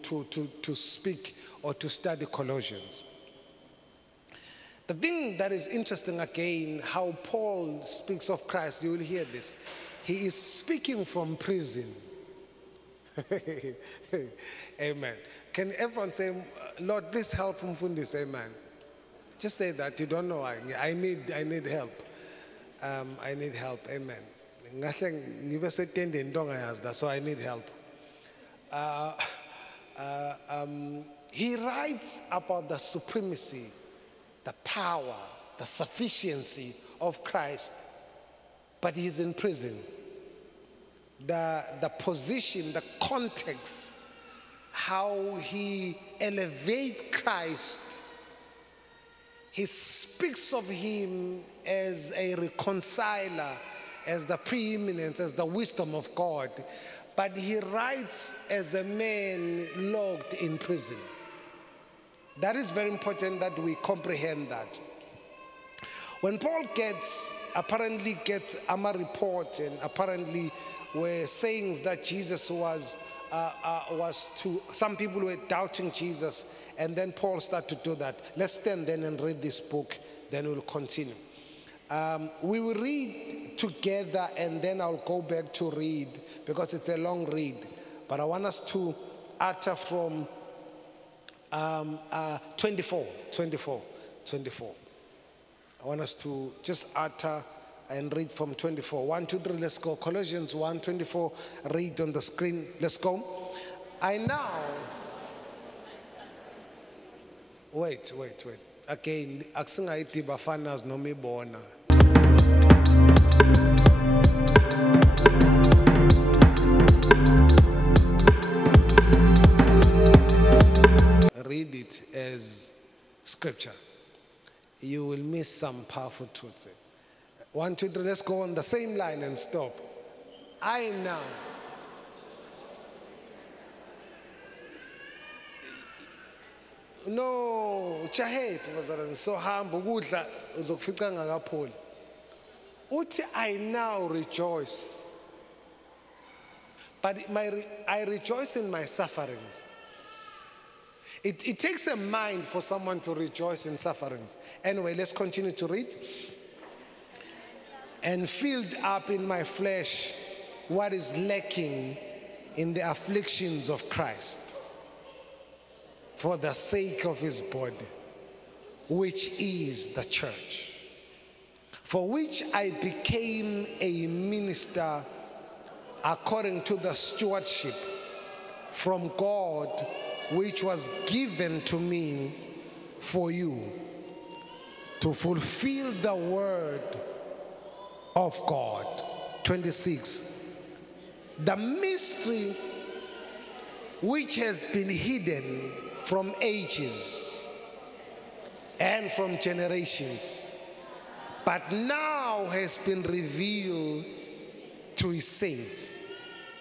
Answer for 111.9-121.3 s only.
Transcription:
Already playing: sub bass D#2, ambient pad C3 C4 D#4 A#4 D5
111.92 closed hi-hat
112.00 kick
112.15 low bongo
112.24 low bongo
112.38 kick, closed hi-hat
112.62 closed hi-hat
112.70 kick, low bongo
112.85 closed hi-hat
113.09 low bongo
113.16 kick, closed hi-hat
113.32 closed hi-hat
113.40 sub bass C2, cross-stick
113.54 kick, closed hi-hat
113.63 sub bass G1
113.78 closed hi-hat
113.86 sub bass D1, ambient pad D3, kick
114.24 kick, closed hi-hat
114.37 ambient pad F4 A4
114.48 closed hi-hat
114.56 kick, cross-stick
114.71 closed hi-hat
114.94 low bongo
115.02 sub bass F1, kick
115.17 closed hi-hat
115.26 cross-stick
115.41 closed hi-hat, low bongo
115.64 closed hi-hat
115.72 kick
115.87 low bongo
115.95 low bongo
116.10 kick, closed hi-hat
116.34 closed hi-hat
116.42 kick, low bongo
116.57 closed hi-hat
116.80 low bongo
116.88 kick, closed hi-hat
117.03 closed hi-hat
117.11 cross-stick
117.26 closed hi-hat
117.35 sub bass D2
117.49 closed hi-hat
117.58 sub bass F1, ambient pad F3, kick
117.78 ambient pad G4
117.96 kick, closed hi-hat
118.19 closed hi-hat
118.27 kick, cross-stick
118.42 closed hi-hat
118.66 low bongo
118.74 sub bass A1, kick
118.89 closed hi-hat
118.98 cross-stick
119.13 closed hi-hat, low bongo
119.27 ambient pad D#5
119.36 closed hi-hat
119.44 kick
119.59 low bongo
119.67 low bongo
119.82 kick, closed hi-hat
120.06 closed hi-hat
120.14 kick, low bongo
120.29 closed hi-hat
120.52 low bongo
120.60 sub bass C2, kick, closed hi-hat
120.75 closed hi-hat
120.84 cross-stick
120.99 kick, closed hi-hat
121.22 closed hi-hat

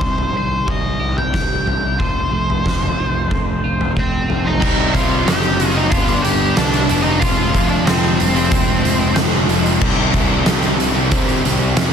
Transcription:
Already playing: clean electric guitar C3 G3, lead electric guitar C5
0.01 picked electric bass C2, clean electric guitar C4, kick
0.18 floor tom
0.33 picked electric bass C2, clean electric guitar D#3, lead electric guitar C5
0.67 picked electric bass C2, clean electric guitar G3, lead electric guitar D#5, kick, floor tom
1.00 picked electric bass C2, clean electric guitar G4
1.18 lead electric guitar G5, floor tom
1.33 picked electric bass C2, clean electric guitar G3, kick, snare
1.66 picked electric bass C2, clean electric guitar G4, floor tom
1.99 picked electric bass F1, clean electric guitar F3, lead electric guitar C5, kick, floor tom
2.31 picked electric bass F1, clean electric guitar A3
2.50 floor tom
2.64 picked electric bass F1, clean electric guitar C4, kick, snare
2.83 floor tom, mid tom
2.98 picked electric bass F1, clean electric guitar F3
3.30 picked electric bass F1, clean electric guitar A3, kick, floor tom
3.64 picked electric bass F1, clean electric guitar F4
3.81 floor tom
3.96 picked electric bass F1, clean electric guitar A3, lead electric guitar C4 C5, kick
4.28 picked electric bass F1, clean electric guitar F4, floor tom
4.47 lead electric guitar D#4 D#5
4.60 picked electric bass C2, distorted electric guitar C3 G3 C4 D#4 G4, kick, crash
4.94 distorted electric guitar G3 C4 D#4 G4, lead electric guitar F4 F5, kick, closed hi-hat
5.26 picked electric bass F#1, distorted electric guitar C3 G3 C4 D#4 G4, lead electric guitar G4 G5, snare, closed hi-hat
5.42 distorted electric guitar C4 D#4 G4, closed hi-hat
5.58 muted distorted electric guitar stroke, closed hi-hat
5.75 distorted electric guitar C4 D#4 G4, lead electric guitar D#4 D#5
5.90 picked electric bass G1, distorted electric guitar G2 D3 G3 B3 D4, lead electric guitar F4 F5, kick, closed hi-hat
5.95 distorted electric guitar G4
6.08 distorted electric guitar G3 B3 D4 G4, closed hi-hat
6.22 picked electric bass G1, lead electric guitar G4 G5, closed hi-hat
6.55 picked electric bass C2, distorted electric guitar G2 D3 G3 B3 D4, lead electric guitar D4 D5, snare, closed hi-hat
6.60 distorted electric guitar G4
6.72 distorted electric guitar G3 B3 D4 G4, closed hi-hat
6.88 picked electric bass F1, distorted electric guitar G3 B3 D4 G4, closed hi-hat
7.02 lead electric guitar D#4 D#5, distorted electric guitar G4
7.06 distorted electric guitar G3 B3 D4
7.20 distorted electric guitar F3 G#3 C4 F4, lead electric guitar F4 F5, kick, closed hi-hat
7.54 picked electric bass F1, distorted electric guitar F3 G#3 C4 F4, kick, closed hi-hat
7.68 lead electric guitar D4 D5
7.85 picked electric bass F1, distorted electric guitar F3 G#3 C4 F4, lead electric guitar C4 C5, snare, closed hi-hat
8.02 distorted electric guitar G#3 C4 F4
8.18 picked electric bass F1, muted distorted electric guitar stroke, closed hi-hat
8.35 distorted electric guitar G#3 C4 F4, closed hi-hat
8.51 picked electric bass F1, distorted electric guitar F3 G#3 C4 F4, kick, closed hi-hat
8.66 distorted electric guitar G#3 C4 F4
8.85 picked electric bass F1, closed hi-hat
9.14 picked electric bass F1, distorted electric guitar F3 G#3 C4 F4, snare, closed hi-hat
9.29 distorted electric guitar G#3 C4 F4
9.46 picked electric bass F1, distorted electric guitar F3 G#3 C4 F4, closed hi-hat
9.62 distorted electric guitar G#3 C4 F4, closed hi-hat
9.81 picked electric bass C2, distorted electric guitar C3 D#3 G3 C4 G4, kick, crash
10.13 distorted electric guitar D#3 G3 C4 G4, kick, closed hi-hat
10.45 picked electric bass C2, distorted electric guitar C3 D#3 G3 C4 G4, snare, closed hi-hat
10.61 distorted electric guitar G3 C4 G4, closed hi-hat
10.78 muted distorted electric guitar stroke, closed hi-hat
10.94 distorted electric guitar G3 C4 G4
11.09 picked electric bass C3, distorted electric guitar D#3 G3 C4 G4, kick, closed hi-hat
11.27 distorted electric guitar G3 C4 G4, closed hi-hat
11.44 picked electric bass C2, closed hi-hat
11.76 picked electric bass F2, distorted electric guitar C3 D#3 G3 C4 G4, snare, closed hi-hat

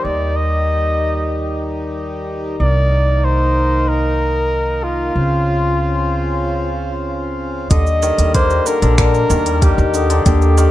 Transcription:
Already playing: harmonium D#3 G3 D#4
0.04 upright bass D#2, flugelhorn D5
0.36 flugelhorn D#5
2.60 upright bass C2, harmonium A#3 D#4, flugelhorn D5
3.24 flugelhorn C5
3.88 flugelhorn A#4
4.84 flugelhorn F4
5.15 upright bass C#2, harmonium C#3 C4 F4
7.70 upright bass D#2, hammered dulcimer D3, harmonium G3, flugelhorn D#5, vibraphone D#5, kick, closed hi-hat, cabasa
7.87 cabasa
8.03 hammered dulcimer D#3, vibraphone D5, cabasa
8.18 upright bass D#2, hammered dulcimer G3, closed hi-hat, cabasa
8.34 hammered dulcimer A#3, flugelhorn C5, vibraphone G5, kick, closed hi-hat, cabasa
8.50 cabasa
8.66 hammered dulcimer D3, flugelhorn A#4, vibraphone A#4, cabasa
8.82 upright bass A#1, hammered dulcimer D3, closed hi-hat, cabasa
8.98 hammered dulcimer D3, flugelhorn A#4, vibraphone D5, finger snap, kick, closed hi-hat, cabasa
9.14 cabasa
9.30 upright bass D#2, hammered dulcimer D#3, vibraphone A#5, cabasa
9.46 hammered dulcimer G3, closed hi-hat, cabasa
9.62 hammered dulcimer A#3, flugelhorn G4, vibraphone D#5, kick, closed hi-hat, cabasa
9.78 upright bass D#2, cabasa
9.94 hammered dulcimer D3, vibraphone D#6, cabasa
10.10 hammered dulcimer D3, closed hi-hat, cabasa
10.26 upright bass D#2, hammered dulcimer D3, flugelhorn G4, vibraphone G5, kick, closed hi-hat, cabasa
10.42 cabasa
10.58 hammered dulcimer D#3, vibraphone G5, cabasa

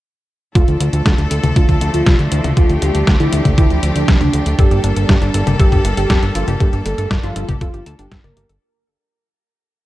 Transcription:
0.55 analog synth bass D2, string section F3 A3 D4 A4, analog synth lead F4, kick, closed hi-hat
0.68 analog synth bass D2, closed hi-hat
0.81 analog synth bass D2, closed hi-hat
0.93 analog synth bass D2, closed hi-hat
1.06 analog synth bass D2, kick, snare, closed hi-hat
1.18 analog synth bass D2, closed hi-hat
1.31 analog synth bass D2, closed hi-hat
1.44 analog synth bass D2, closed hi-hat, high tom
1.56 analog synth bass D2, analog synth lead F4, kick, closed hi-hat
1.69 analog synth bass D2, kick, closed hi-hat
1.81 analog synth bass D2, closed hi-hat
1.94 analog synth bass D2, analog synth lead F4, closed hi-hat
2.06 analog synth bass C2, kick, snare, closed hi-hat
2.19 analog synth bass D2, closed hi-hat
2.32 analog synth bass D2, analog synth lead E4, closed hi-hat
2.44 analog synth bass D2, closed hi-hat, high tom
2.57 analog synth bass D2, analog synth lead F4, string section G4, kick, closed hi-hat
2.70 analog synth bass D2, closed hi-hat
2.82 analog synth bass D2, analog synth lead G4, closed hi-hat
2.95 analog synth bass D2, closed hi-hat
3.07 analog synth bass D2, kick, snare, closed hi-hat
3.20 analog synth bass D2, analog synth lead E4, closed hi-hat
3.33 analog synth bass D2, closed hi-hat
3.45 analog synth bass D2, kick, closed hi-hat, high tom
3.58 analog synth bass D2, analog synth lead E4, kick, closed hi-hat
3.70 analog synth bass D2, closed hi-hat
3.83 analog synth bass D2, closed hi-hat
3.96 analog synth bass D2, analog synth lead D4, closed hi-hat
4.08 analog synth bass C2, kick, snare, closed hi-hat
4.21 analog synth bass D2, analog synth lead D4, closed hi-hat, high tom
4.33 analog synth bass D2, closed hi-hat
4.46 analog synth bass D2, closed hi-hat
4.59 analog synth bass G1, string section G3 A#3 A4, analog synth lead G4, synth arpeggio sound A4, kick, closed hi-hat
4.71 analog synth bass G1, synth arpeggio sound G4, closed hi-hat
4.84 analog synth bass G1, synth arpeggio sound D4, closed hi-hat
4.97 analog synth bass G1, synth arpeggio sound A4, closed hi-hat
5.09 analog synth bass G1, synth arpeggio sound G4, kick, snare, closed hi-hat
5.22 analog synth bass G1, synth arpeggio sound D4, closed hi-hat
5.34 analog synth bass G1, synth arpeggio sound A4, closed hi-hat
5.47 analog synth bass G1, synth arpeggio sound G4, closed hi-hat, high tom
5.60 analog synth bass G1, analog synth lead G4, synth arpeggio sound A4, kick, closed hi-hat
5.72 analog synth bass G1, synth arpeggio sound G4, kick, closed hi-hat
5.85 analog synth bass G1, synth arpeggio sound D4, closed hi-hat
5.97 analog synth bass G1, analog synth lead G4, synth arpeggio sound A4, closed hi-hat
6.10 analog synth bass F1, synth arpeggio sound G4, kick, snare, closed hi-hat
6.23 analog synth bass G1, synth arpeggio sound D4, closed hi-hat
6.35 analog synth bass G1, analog synth lead F4, synth arpeggio sound A4, closed hi-hat
6.48 analog synth bass G1, synth arpeggio sound G4, closed hi-hat, high tom
6.60 analog synth bass G1, analog synth lead G4, synth arpeggio sound A4, kick, closed hi-hat
6.73 analog synth bass G1, synth arpeggio sound G4, closed hi-hat
6.86 analog synth bass G1, synth arpeggio sound D4, analog synth lead A4, closed hi-hat
6.98 analog synth bass G1, synth arpeggio sound A4, closed hi-hat
7.11 analog synth bass G1, synth arpeggio sound G4, kick, snare, closed hi-hat
7.23 analog synth bass G1, synth arpeggio sound D4, analog synth lead F4, closed hi-hat
7.36 analog synth bass G1, synth arpeggio sound A4, closed hi-hat
7.49 analog synth bass G1, synth arpeggio sound G4, kick, closed hi-hat, high tom
7.61 analog synth bass F1, analog synth lead F4, synth arpeggio sound A4, kick, closed hi-hat
7.74 analog synth bass G1, synth arpeggio sound G4, closed hi-hat
7.86 analog synth bass D2, synth arpeggio sound A5, closed hi-hat
7.99 analog synth bass G1, synth arpeggio sound D4, analog synth lead G4, closed hi-hat
8.12 analog synth bass G1, synth arpeggio sound A4, kick, snare, closed hi-hat
8.24 analog synth bass G1, analog synth lead A#4, synth arpeggio sound D5, closed hi-hat, high tom
8.37 analog synth bass G1, synth arpeggio sound G4, closed hi-hat
8.49 analog synth bass G1, synth arpeggio sound A4, closed hi-hat

